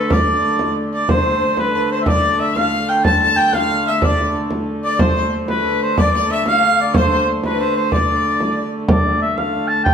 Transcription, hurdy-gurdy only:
0, 0, Header, 1, 2, 480
1, 0, Start_track
1, 0, Tempo, 325027
1, 151, Time_signature, 6, 3, 24, 8
1, 14678, End_track
2, 0, Start_track
2, 0, Title_t, "Hurdy-gurdy"
2, 0, Program_c, 0, 110
2, 0, Note_on_c, 0, 50, 63
2, 0, Note_on_c, 0, 57, 68
2, 1605, Note_off_c, 0, 50, 0
2, 1605, Note_on_c, 0, 50, 70
2, 1610, Note_off_c, 0, 57, 0
2, 1610, Note_on_c, 0, 57, 66
2, 7380, Note_off_c, 0, 50, 0
2, 7380, Note_on_c, 0, 50, 67
2, 7384, Note_off_c, 0, 57, 0
2, 7384, Note_on_c, 0, 57, 67
2, 13127, Note_off_c, 0, 57, 0
2, 13127, Note_on_c, 0, 57, 67
2, 13129, Note_off_c, 0, 50, 0
2, 13129, Note_on_c, 0, 50, 63
2, 14678, Note_off_c, 0, 50, 0
2, 14678, Note_off_c, 0, 57, 0
2, 14678, End_track
0, 0, End_of_file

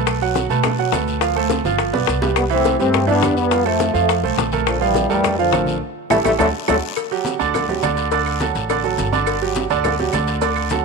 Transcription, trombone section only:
0, 0, Header, 1, 2, 480
1, 0, Start_track
1, 0, Key_signature, 1, "major"
1, 0, Tempo, 287632
1, 112, Time_signature, 4, 2, 24, 8
1, 18096, End_track
2, 0, Start_track
2, 0, Title_t, "Trombone section"
2, 0, Program_c, 0, 61
2, 3971, Note_on_c, 0, 59, 90
2, 3977, Note_on_c, 0, 55, 66
2, 4075, Note_off_c, 0, 59, 0
2, 4080, Note_off_c, 0, 55, 0
2, 4215, Note_on_c, 0, 60, 98
2, 4232, Note_on_c, 0, 57, 73
2, 4651, Note_off_c, 0, 60, 0
2, 4661, Note_off_c, 0, 57, 0
2, 4679, Note_on_c, 0, 60, 102
2, 4710, Note_on_c, 0, 57, 81
2, 5123, Note_off_c, 0, 60, 0
2, 5139, Note_off_c, 0, 57, 0
2, 5139, Note_on_c, 0, 62, 104
2, 5171, Note_on_c, 0, 59, 84
2, 5592, Note_off_c, 0, 62, 0
2, 5609, Note_off_c, 0, 59, 0
2, 5632, Note_on_c, 0, 59, 103
2, 5673, Note_on_c, 0, 55, 76
2, 6079, Note_off_c, 0, 59, 0
2, 6091, Note_on_c, 0, 57, 89
2, 6101, Note_off_c, 0, 55, 0
2, 6122, Note_on_c, 0, 53, 71
2, 6566, Note_off_c, 0, 57, 0
2, 6586, Note_on_c, 0, 57, 80
2, 6594, Note_off_c, 0, 53, 0
2, 6614, Note_on_c, 0, 53, 60
2, 7035, Note_off_c, 0, 57, 0
2, 7050, Note_off_c, 0, 53, 0
2, 7799, Note_on_c, 0, 50, 68
2, 7800, Note_on_c, 0, 53, 84
2, 8019, Note_off_c, 0, 50, 0
2, 8020, Note_off_c, 0, 53, 0
2, 8038, Note_on_c, 0, 55, 98
2, 8058, Note_on_c, 0, 52, 77
2, 8506, Note_off_c, 0, 55, 0
2, 8521, Note_off_c, 0, 52, 0
2, 8526, Note_on_c, 0, 55, 94
2, 8541, Note_on_c, 0, 52, 78
2, 8966, Note_off_c, 0, 55, 0
2, 8974, Note_off_c, 0, 52, 0
2, 8994, Note_on_c, 0, 53, 94
2, 9000, Note_on_c, 0, 50, 70
2, 9662, Note_off_c, 0, 53, 0
2, 9665, Note_off_c, 0, 50, 0
2, 10187, Note_on_c, 0, 55, 96
2, 10197, Note_on_c, 0, 57, 95
2, 10199, Note_on_c, 0, 52, 90
2, 10303, Note_off_c, 0, 55, 0
2, 10311, Note_off_c, 0, 57, 0
2, 10312, Note_off_c, 0, 52, 0
2, 10430, Note_on_c, 0, 55, 95
2, 10437, Note_on_c, 0, 57, 96
2, 10438, Note_on_c, 0, 52, 97
2, 10545, Note_off_c, 0, 55, 0
2, 10550, Note_off_c, 0, 57, 0
2, 10551, Note_off_c, 0, 52, 0
2, 10684, Note_on_c, 0, 50, 102
2, 10685, Note_on_c, 0, 57, 101
2, 10687, Note_on_c, 0, 54, 97
2, 10795, Note_off_c, 0, 50, 0
2, 10796, Note_off_c, 0, 57, 0
2, 10797, Note_off_c, 0, 54, 0
2, 11164, Note_on_c, 0, 50, 88
2, 11168, Note_on_c, 0, 54, 91
2, 11176, Note_on_c, 0, 57, 93
2, 11275, Note_off_c, 0, 50, 0
2, 11278, Note_off_c, 0, 54, 0
2, 11283, Note_off_c, 0, 57, 0
2, 18096, End_track
0, 0, End_of_file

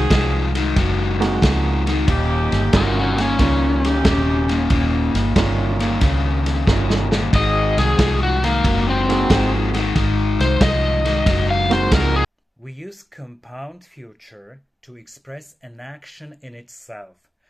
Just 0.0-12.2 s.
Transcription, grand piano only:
0, 0, Header, 1, 2, 480
1, 0, Start_track
1, 0, Tempo, 655738
1, 1522, Time_signature, 4, 2, 24, 8
1, 8966, End_track
2, 0, Start_track
2, 0, Title_t, "Grand piano"
2, 0, Program_c, 0, 0
2, 880, Note_on_c, 0, 56, 75
2, 881, Note_on_c, 0, 58, 68
2, 883, Note_on_c, 0, 63, 66
2, 883, Note_on_c, 0, 66, 84
2, 884, Note_on_c, 0, 60, 70
2, 1488, Note_off_c, 0, 56, 0
2, 1489, Note_off_c, 0, 58, 0
2, 1490, Note_off_c, 0, 60, 0
2, 1490, Note_off_c, 0, 63, 0
2, 1490, Note_off_c, 0, 66, 0
2, 1997, Note_on_c, 0, 58, 60
2, 1998, Note_on_c, 0, 55, 66
2, 2001, Note_on_c, 0, 63, 61
2, 2003, Note_on_c, 0, 61, 62
2, 2003, Note_on_c, 0, 65, 70
2, 2465, Note_off_c, 0, 58, 0
2, 2466, Note_off_c, 0, 55, 0
2, 2467, Note_off_c, 0, 63, 0
2, 2468, Note_off_c, 0, 61, 0
2, 2469, Note_off_c, 0, 65, 0
2, 2482, Note_on_c, 0, 61, 62
2, 2483, Note_on_c, 0, 55, 65
2, 2486, Note_on_c, 0, 58, 65
2, 2487, Note_on_c, 0, 63, 62
2, 2490, Note_on_c, 0, 65, 73
2, 2776, Note_off_c, 0, 61, 0
2, 2777, Note_off_c, 0, 55, 0
2, 2778, Note_off_c, 0, 58, 0
2, 2779, Note_off_c, 0, 63, 0
2, 2781, Note_off_c, 0, 65, 0
2, 3921, Note_on_c, 0, 55, 65
2, 3927, Note_on_c, 0, 58, 66
2, 3928, Note_on_c, 0, 65, 76
2, 3930, Note_on_c, 0, 61, 61
2, 3930, Note_on_c, 0, 63, 60
2, 4664, Note_off_c, 0, 55, 0
2, 4667, Note_off_c, 0, 58, 0
2, 4668, Note_off_c, 0, 61, 0
2, 4668, Note_off_c, 0, 63, 0
2, 4668, Note_off_c, 0, 65, 0
2, 4889, Note_on_c, 0, 58, 53
2, 4891, Note_on_c, 0, 55, 54
2, 4892, Note_on_c, 0, 61, 55
2, 4892, Note_on_c, 0, 65, 57
2, 4894, Note_on_c, 0, 63, 51
2, 5180, Note_off_c, 0, 58, 0
2, 5181, Note_off_c, 0, 55, 0
2, 5182, Note_off_c, 0, 61, 0
2, 5182, Note_off_c, 0, 63, 0
2, 5182, Note_off_c, 0, 65, 0
2, 6655, Note_on_c, 0, 58, 62
2, 6656, Note_on_c, 0, 56, 69
2, 6659, Note_on_c, 0, 60, 62
2, 6659, Note_on_c, 0, 63, 63
2, 6662, Note_on_c, 0, 66, 77
2, 7254, Note_off_c, 0, 58, 0
2, 7255, Note_off_c, 0, 56, 0
2, 7256, Note_off_c, 0, 60, 0
2, 7256, Note_off_c, 0, 63, 0
2, 7258, Note_off_c, 0, 66, 0
2, 8565, Note_on_c, 0, 58, 68
2, 8568, Note_on_c, 0, 56, 74
2, 8569, Note_on_c, 0, 60, 71
2, 8569, Note_on_c, 0, 66, 85
2, 8570, Note_on_c, 0, 63, 69
2, 8966, Note_off_c, 0, 56, 0
2, 8966, Note_off_c, 0, 58, 0
2, 8966, Note_off_c, 0, 60, 0
2, 8966, Note_off_c, 0, 63, 0
2, 8966, Note_off_c, 0, 66, 0
2, 8966, End_track
0, 0, End_of_file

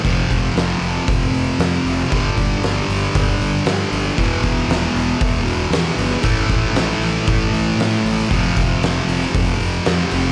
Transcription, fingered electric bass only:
0, 0, Header, 1, 2, 480
1, 0, Start_track
1, 0, Tempo, 516351
1, 33, Time_signature, 4, 2, 24, 8
1, 9585, End_track
2, 0, Start_track
2, 0, Title_t, "Fingered electric bass"
2, 0, Program_c, 0, 33
2, 39, Note_on_c, 0, 29, 89
2, 203, Note_off_c, 0, 29, 0
2, 282, Note_on_c, 0, 29, 86
2, 446, Note_off_c, 0, 29, 0
2, 508, Note_on_c, 0, 29, 86
2, 676, Note_off_c, 0, 29, 0
2, 749, Note_on_c, 0, 29, 73
2, 918, Note_off_c, 0, 29, 0
2, 1002, Note_on_c, 0, 29, 86
2, 1166, Note_off_c, 0, 29, 0
2, 1221, Note_on_c, 0, 29, 74
2, 1392, Note_off_c, 0, 29, 0
2, 1475, Note_on_c, 0, 41, 90
2, 1642, Note_off_c, 0, 41, 0
2, 1709, Note_on_c, 0, 29, 84
2, 1878, Note_off_c, 0, 29, 0
2, 1969, Note_on_c, 0, 31, 91
2, 2131, Note_off_c, 0, 31, 0
2, 2203, Note_on_c, 0, 31, 81
2, 2368, Note_off_c, 0, 31, 0
2, 2437, Note_on_c, 0, 31, 82
2, 2604, Note_off_c, 0, 31, 0
2, 2674, Note_on_c, 0, 31, 68
2, 2842, Note_off_c, 0, 31, 0
2, 2925, Note_on_c, 0, 31, 89
2, 3089, Note_off_c, 0, 31, 0
2, 3162, Note_on_c, 0, 31, 82
2, 3327, Note_off_c, 0, 31, 0
2, 3394, Note_on_c, 0, 43, 92
2, 3562, Note_off_c, 0, 43, 0
2, 3640, Note_on_c, 0, 31, 78
2, 3806, Note_off_c, 0, 31, 0
2, 3886, Note_on_c, 0, 28, 81
2, 4050, Note_off_c, 0, 28, 0
2, 4117, Note_on_c, 0, 28, 78
2, 4284, Note_off_c, 0, 28, 0
2, 4350, Note_on_c, 0, 28, 91
2, 4520, Note_off_c, 0, 28, 0
2, 4594, Note_on_c, 0, 28, 77
2, 4762, Note_off_c, 0, 28, 0
2, 4840, Note_on_c, 0, 28, 88
2, 5006, Note_off_c, 0, 28, 0
2, 5070, Note_on_c, 0, 28, 82
2, 5240, Note_off_c, 0, 28, 0
2, 5303, Note_on_c, 0, 40, 88
2, 5475, Note_off_c, 0, 40, 0
2, 5547, Note_on_c, 0, 31, 84
2, 5718, Note_off_c, 0, 31, 0
2, 5796, Note_on_c, 0, 33, 88
2, 5963, Note_off_c, 0, 33, 0
2, 6034, Note_on_c, 0, 33, 86
2, 6202, Note_off_c, 0, 33, 0
2, 6255, Note_on_c, 0, 33, 87
2, 6430, Note_off_c, 0, 33, 0
2, 6500, Note_on_c, 0, 33, 83
2, 6672, Note_off_c, 0, 33, 0
2, 6762, Note_on_c, 0, 33, 84
2, 6927, Note_off_c, 0, 33, 0
2, 6992, Note_on_c, 0, 33, 75
2, 7160, Note_off_c, 0, 33, 0
2, 7232, Note_on_c, 0, 45, 95
2, 7400, Note_off_c, 0, 45, 0
2, 7474, Note_on_c, 0, 33, 84
2, 7641, Note_off_c, 0, 33, 0
2, 7720, Note_on_c, 0, 29, 97
2, 7885, Note_off_c, 0, 29, 0
2, 7966, Note_on_c, 0, 29, 86
2, 8128, Note_off_c, 0, 29, 0
2, 8193, Note_on_c, 0, 29, 82
2, 8360, Note_off_c, 0, 29, 0
2, 8433, Note_on_c, 0, 29, 89
2, 8599, Note_off_c, 0, 29, 0
2, 8682, Note_on_c, 0, 29, 88
2, 8845, Note_off_c, 0, 29, 0
2, 8916, Note_on_c, 0, 29, 78
2, 9081, Note_off_c, 0, 29, 0
2, 9170, Note_on_c, 0, 41, 88
2, 9330, Note_off_c, 0, 41, 0
2, 9407, Note_on_c, 0, 29, 93
2, 9568, Note_off_c, 0, 29, 0
2, 9585, End_track
0, 0, End_of_file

